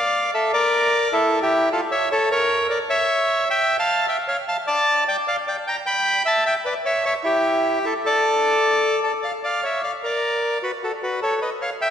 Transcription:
Already playing: D5 F5
0.34 A4 E5
0.54 A#4 D5
1.13 E4 A4
1.42 E4 G4
1.72 F4 A4
1.92 C#5 E5
2.12 A4 C#5
2.31 A#4 C#5
2.70 A#4 D5
2.90 C#5 E5
3.50 E5 G5
3.79 F5 A5
4.08 E5 G5
4.28 C#5 F5
4.48 F5 A5
4.67 D5 A5
5.08 D5 G5
5.28 D5 F5
5.47 D5 G5
5.67 G5 A#5
5.86 G5 B5
6.25 E5 A5
6.46 E5 G5
6.65 B4 D5
6.85 C#5 E5
7.05 C#5 E5
7.24 E4 G4
7.84 E4 A4
8.05 A4 D5
9.03 A4 D5
9.22 D5 F5
9.43 D5 F5
9.63 C#5 E5
9.83 D5 F5
10.03 A#4 D5
10.63 F#4 B4
10.83 F#4 A4
11.03 F#4 B4
11.22 A4 C#5
11.42 B4 D#5
11.61 C#5 F5
11.81 E5 G5

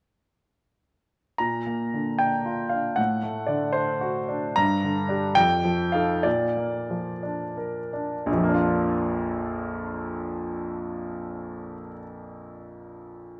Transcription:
1.38 A#2 A#5
1.67 A#3
1.94 D3
2.19 D4 G5
2.45 F4
2.69 D4 F5
2.96 A2 F#5
3.23 A3
3.47 D3 D5
3.73 D4 C5
4.01 F#4
4.29 D4
4.56 G2 A#5
4.84 D3
5.09 D4 G4
5.35 F2 G5
5.65 F3
5.92 D#4 A4 F5
6.23 A#2 D5
6.57 A#3
6.90 F3
7.23 D4
7.57 A#4
7.93 D4
8.26 A#1
8.32 F2
8.38 F3
8.43 A#3
8.49 D4
8.54 F4

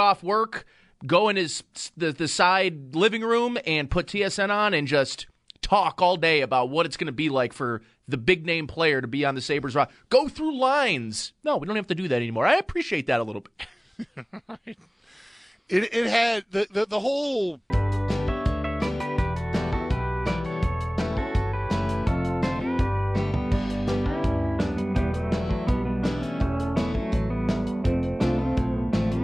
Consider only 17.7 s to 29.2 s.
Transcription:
Already playing: G4 B4
17.72 G1 G2 D4 A4 B4, kick, closed hi-hat
17.92 closed hi-hat
17.99 G4
18.08 D3 G3 B3 G4, snare, closed hi-hat
18.26 B3 G4 C#5 E5, kick
18.45 D2 D3, kick, closed hi-hat
18.64 C#5 E5
18.80 D3 G3 B3 G4 B4 D5, snare, closed hi-hat
19.00 G4 B4, closed hi-hat
19.18 E1 E2 G4 B4, kick, closed hi-hat
19.36 F#4 A4, closed hi-hat
19.53 E3 G3 B3 E4 G4 B4 D5, snare, closed hi-hat
19.72 B3 E4 F#4 A4, kick
19.81 E5
19.90 B1 B2 G4 B4, kick, closed hi-hat
20.26 E3 G3 B3 E4 B4 D5, snare, closed hi-hat
20.45 A4 C#5, closed hi-hat
20.62 E1 E2, kick, closed hi-hat
20.81 closed hi-hat
20.98 E3 A3 C#4 E4 G4 B4 E5, snare, closed hi-hat
21.16 C#4 E4 F#4 A4, kick
21.24 A4 C#5
21.35 G1 E3, kick, closed hi-hat
21.53 G4 B4
21.70 F#1 E3 A3 C#4 E4, snare, closed hi-hat
21.89 closed hi-hat
22.06 F1 F2 F4 A4 C#5 E5, kick, closed hi-hat
22.25 C5 F5, closed hi-hat
22.43 D3 A3 C4 F4 A4 C5, snare, closed hi-hat
22.60 C4 F4 G4 B4
22.79 G1 G2 G4 B4 D5, kick, closed hi-hat
23.15 D3 G3 A3 B3 G4, snare
23.34 G3 B3, floor tom
23.50 G1 G2 G4 B4 D5, kick, crash
23.69 G4 B4 D5, closed hi-hat
23.87 D3 G3 B3 G4 B4 D5, snare, closed hi-hat
24.06 C#4 E4, kick
24.23 D2 G2 G4 B4 D5, kick, closed hi-hat
24.59 F#2 B3 D4 G4 B4 D5, snare, closed hi-hat
24.77 G3 B3, closed hi-hat
24.95 E1 E2 G3 B3 E4 G4 B4 D5 G5, kick, closed hi-hat
25.13 F#3 A3 E4 G4 B4, closed hi-hat
25.23 E5
25.31 E3 G3 B3 E4 G4 B4, snare, closed hi-hat
25.49 F#3 A3, kick
25.67 B1 B2 G3 B3 E4 G4 B4, kick, closed hi-hat
25.85 G3 B3
26.03 E3 G3 B3 D4 E4 G4 B4, snare, closed hi-hat
26.21 A3 C#4, closed hi-hat
26.40 E1 E2 E4 G4 A4 C#5 E5, kick, closed hi-hat
26.58 E4 A4 C#5, closed hi-hat
26.66 A4
26.76 E3 A3 B3 C#4 E4 A4 C#5, snare, closed hi-hat
26.94 F#3 A3 C#4 E4, kick
27.12 A1 E3 E4 A4 C#5, kick, closed hi-hat
27.31 G3 B3
27.48 E2 E4 A4 E5, snare, closed hi-hat
27.67 closed hi-hat
27.84 F1 F2 A3 C4 F4 A4 C5, kick, closed hi-hat
28.02 F4 A4 C5, closed hi-hat
28.20 C2 D3 A3 C4 D4 F4 A4 C5 E5, snare, closed hi-hat
28.38 A3 C4 F4
28.43 F5
28.57 B1 A2 F4 A4 C5, kick, closed hi-hat
28.75 B3
28.93 A1 D3 F3 A3 C4 F4 A4 C5, snare, closed hi-hat
29.11 G3 B3 C4 F4, closed hi-hat

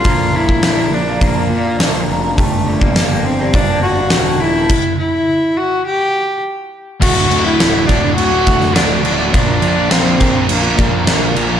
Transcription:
Already playing: F4
0.04 A#1 A#2 F3 A#3 D4 F4 A#4, kick, open hi-hat
0.32 A#1 A#3 D4 E4
0.37 A#4
0.49 kick
0.62 A#1 A#2 F3 A#3 D4 F4 A#4, snare, open hi-hat
0.78 A#3 D4 F4 A#4
0.90 A#1, muted clean electric guitar stroke
0.94 D4
1.08 A#3 D4 F4 A#4
1.21 A#1 A#3, kick, open hi-hat
1.36 A#3 D4 F4 A#4
1.50 A#2
1.65 A#3 D4 F4 A#4
1.78 A#1 A#2 F3 A#3 D4 F4 A#4, snare, open hi-hat
1.96 A#3 D4 F4 A#4
2.07 F1 A#3 D4 F4
2.12 A#4
2.24 A#3 D4 F4 A#4
2.37 G1 G2 D3 G3 A3 D4 G4, kick, open hi-hat
2.65 G1 G3 A#3 D4
2.69 G4
2.81 A#3, kick
2.93 G1 G2 D3 G3, snare, open hi-hat
2.98 A#3 D4 G4
3.11 G3 A#3 D4 G4
3.23 G1 C4, muted clean electric guitar stroke
3.39 G3 A#3 D4 G4
3.53 G1 D4, kick, open hi-hat
3.69 G3 A#3 D4
3.81 G1 F#4
3.98 G3 A#3 D4
4.10 D#1 G2 D3 G3 A#3 D4 G4, snare, open hi-hat
4.26 G3 A#3 D4 G4
4.40 G3 A#3 D4 E4 G4
4.55 G3 A#3 D4 G4
4.69 kick, crash
4.97 E4
5.57 F#4
5.86 G4
7.00 D1 D2 A2 D3 A3 F#4, kick, crash
7.15 D3 A3 F#4
7.30 D1 A2 D3 A3 F#4, crash
7.45 D3 A3 E4 F#4
7.59 D1 D2 A2 D3 A3 F#4, snare, crash
7.88 D1 A2 D3 A3 D4 F#4, kick, snare, crash
8.03 D3 A3 F#4
8.16 D1 F#4, crash
8.32 D3 A3 F#4
8.46 D1 A2 D3 A3 F#4, kick, crash
8.61 snare
8.74 D1 D2 A2 D3 A3 D4 F#4, snare, crash
9.03 D1 A2 D3 A3 F#4, crash
9.17 D3 A3 F#4
9.32 A#1 A#2 F3 A#3 D4 F4 A#4, kick, crash
9.46 A#3 D4 F4 A#4
9.62 A#1 A#3 D4 F4 A#4, crash
9.76 A#3 D4 F4 A#4
9.90 A#1 A#2 F3 A#3 C4 D4 F4 A#4, snare, crash
10.19 A#1 A#3 D4 F4 A#4, kick, crash
10.32 A#3 D4 F4 A#4
10.48 A#1 A#3, crash
10.62 A#3 D4 F4 A#4
10.76 A#1 A#3 D4 F4 A#4, kick, crash
11.05 A#1 A#2 F3 A#3 D4 F4 A#4, snare, crash
11.34 A#1 A#3 D4 F4 A#4, crash
11.49 A#3 D4 F4 A#4

